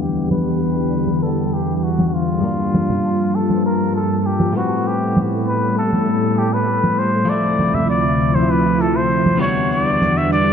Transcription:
Already playing: E2 D3 G3 B3 D4 G4 F#5
0.01 G4
0.31 B4, high conga, shaker
1.07 high conga
1.23 A4, shaker
1.54 G4, shaker
1.77 G4
1.83 F#4, shaker
1.99 high conga
2.07 F#4
2.14 F4, shaker
2.40 G2 F3 G3 A#3 A5
2.45 D4 F4
2.74 high conga, shaker
2.89 low conga
3.05 shaker
3.35 A4, shaker
3.50 high conga, shaker
3.66 A#4, shaker
3.96 A4, shaker
4.11 shaker
4.19 A4
4.26 G4, shaker
4.40 high conga
4.53 A2 G3 B3 A4
4.57 C4 E4 F#4, shaker
4.72 shaker
4.87 G4, shaker
5.03 shaker
5.17 high conga, shaker
5.33 shaker
5.47 B4, shaker
5.78 A4, shaker
5.93 high conga, shaker
6.09 shaker
6.38 G4, shaker
6.53 B4, shaker
6.69 shaker
6.84 high conga
6.99 C5, shaker
7.15 shaker
7.25 D2 F3 A3
7.29 C3 F3 C4 E4 D5, shaker
7.45 shaker
7.59 high conga, shaker
7.74 E5, low conga, shaker
7.90 D5, shaker
8.20 shaker
8.35 C5, high conga, shaker
8.51 B4, shaker
8.81 A4, shaker
8.96 C5, shaker
9.11 shaker
9.26 high conga
9.37 E2 G3 B3
9.41 E2 D3 G3 D4 F#4 C#5, shaker
9.57 shaker
9.72 D5, shaker
9.87 shaker
10.02 high conga, shaker
10.17 E5, shaker
10.33 D5, shaker

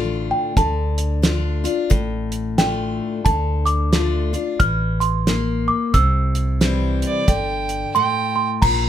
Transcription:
Already playing: A1 A2 D3 A3 D4 F4 A5
0.31 G5
0.57 D2 D3 A5, kick, closed hi-hat
0.98 closed hi-hat
1.22 D3 A3 D4 F4, snare, closed hi-hat
1.64 D4 F4, closed hi-hat
1.90 A1 A2, kick, closed hi-hat
2.32 closed hi-hat
2.58 D3 A3 D4 F4 G5, snare, closed hi-hat
3.25 D2 D3 A5, kick, closed hi-hat
3.66 D6, closed hi-hat
3.92 D3 A3 D4 F4, snare, closed hi-hat
4.33 D4 F4, closed hi-hat
4.60 A1 E3 F6, kick, closed hi-hat
5.00 C6, closed hi-hat
5.27 A#3, snare, closed hi-hat
5.68 D6
5.94 C2 C3 E6, kick, closed hi-hat
6.35 closed hi-hat
6.61 E3 G3 C4 E4, snare, closed hi-hat
7.02 closed hi-hat
7.07 D5
7.28 G1 D3 G5, kick, closed hi-hat
7.69 closed hi-hat
7.95 A2 G5 C6
8.36 C6
8.62 A#1 A#2 A#5, kick, crash

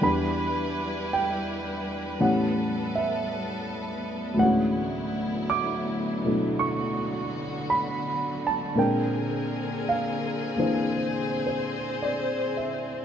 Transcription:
Already playing: G3 D4 B4
0.01 E2 E3 G3 D4 E4 G4 B5
1.13 G5
2.19 A2 E3 B3 C#4 G4 A4 F#5
2.96 E5
4.34 D2 A2 E3
4.39 D3 F#3 G#3 C#4 E4 F#5
4.45 F#4
5.50 D6
6.24 B2 F#3 A3 D4 E4
6.59 F#4 C#6
7.70 B5
8.47 A5
8.75 A#2 G#3 C4 D4 G#4 A#4 G5
9.89 F5
10.56 E3 A#3 D4 C5
10.96 C5
11.47 C5
12.02 D5
12.57 E5

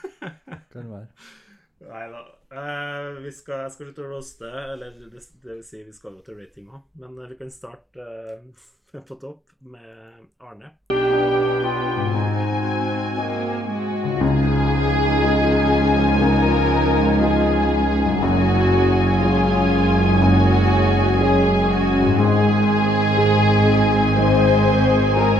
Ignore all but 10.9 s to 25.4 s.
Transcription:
Already playing: B1 B2 D4 G4 D5 G5
11.11 B3 D4 G4 D5
11.63 F4
11.96 G#2
12.00 D#4
12.05 F#4
12.09 C5
12.14 G#2 C4 D#4 F#4 G#5
13.17 A#3 C4 F#4 D#5
13.70 G#3 F#4
14.04 C#3
14.08 D#4
14.12 F4
14.17 G#4
14.21 C#2 C#3 F3 D#4 F4 G#4 G#5
15.22 G#3 F4 D#5
16.21 C#2 C#3 A#4
17.21 G#3 F4 G#4 D#5
18.04 F#2
18.09 C#4
18.14 F#3
18.18 G#4
18.22 F#1 F#2 G#3 C#4 F#4 G#4 G#5
19.22 G#3 F4 G#4 C#5
20.22 F#1 F#2 F#4
21.21 G#3 G#4 C#5
21.71 F#4
22.01 G#2
22.06 C4
22.10 D#4
22.14 G#3 G#4
22.19 G#1 G#2 C4 G#4 G#5
23.17 G#3 G#4 C5
24.17 G#1 G#2 C5
25.16 G#3 G#4 A#4 C5

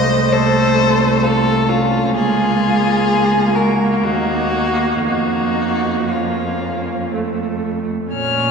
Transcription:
Already playing: C2 A3 C5 D#5
0.33 A4 C5
1.24 F4 A4
1.68 C#4 F4
2.14 C#2 A#3 F4 G#4
3.55 F#4 A#4
4.03 D#2 D#4 F#4
5.05 F2 D#4 F#4
6.12 C#4 F4
7.14 A3
8.12 A#2 C#4 C#5 F6

